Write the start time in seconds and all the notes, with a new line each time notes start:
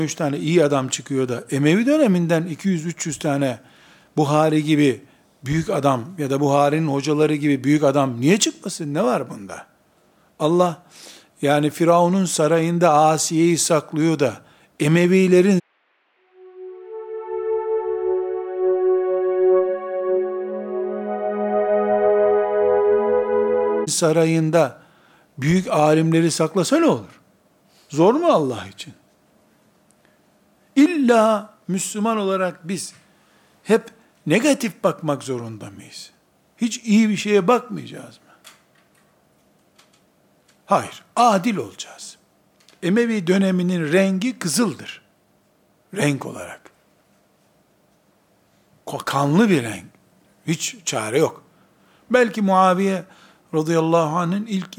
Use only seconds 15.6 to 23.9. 16.16 F#4
16.59 A4
17.56 C#5
19.44 G#3
19.83 G#4
20.26 B4
20.34 D#5
20.76 F#5
22.75 A3
23.08 E4
23.74 C#5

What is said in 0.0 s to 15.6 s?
üç tane iyi adam çıkıyor da Emevi döneminden 200-300 tane Buhari gibi büyük adam ya da Buhari'nin hocaları gibi büyük adam niye çıkmasın? Ne var bunda? Allah yani Firavun'un sarayında Asiye'yi saklıyor da Emevilerin